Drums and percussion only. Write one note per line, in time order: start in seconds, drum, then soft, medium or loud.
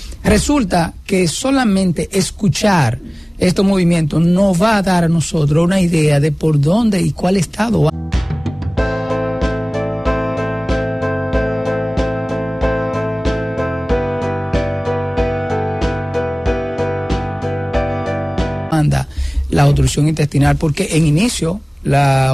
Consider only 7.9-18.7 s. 8.13 kick loud
8.13 snare medium
8.13 clap medium
8.30 high tom medium
8.46 mid tom medium
8.62 floor tom medium
8.78 kick medium
8.78 crash medium
9.10 closed hi-hat medium
9.41 kick medium
9.41 snare medium
9.41 closed hi-hat medium
9.73 closed hi-hat medium
10.05 kick medium
10.05 closed hi-hat medium
10.37 closed hi-hat medium
10.69 kick medium
10.69 snare medium
10.69 closed hi-hat medium
11.01 closed hi-hat medium
11.33 kick medium
11.33 closed hi-hat medium
11.65 closed hi-hat medium
11.97 kick medium
11.97 snare medium
11.97 closed hi-hat medium
12.29 closed hi-hat medium
12.61 kick medium
12.61 closed hi-hat medium
12.93 closed hi-hat medium
13.25 kick loud
13.25 snare medium
13.25 closed hi-hat medium
13.58 closed hi-hat medium
13.89 kick medium
13.89 closed hi-hat medium
14.21 closed hi-hat medium
14.54 kick medium
14.54 snare medium
14.54 closed hi-hat medium
14.85 closed hi-hat medium
15.17 kick medium
15.17 closed hi-hat medium
15.49 closed hi-hat medium
15.81 kick loud
15.81 snare medium
15.81 closed hi-hat medium
16.14 closed hi-hat medium
16.45 kick medium
16.45 closed hi-hat medium
16.78 closed hi-hat medium
17.10 kick medium
17.10 snare medium
17.10 closed hi-hat medium
17.41 closed hi-hat medium
17.74 kick medium
17.74 closed hi-hat medium
18.06 closed hi-hat medium
18.38 kick loud
18.38 snare medium
18.38 closed hi-hat medium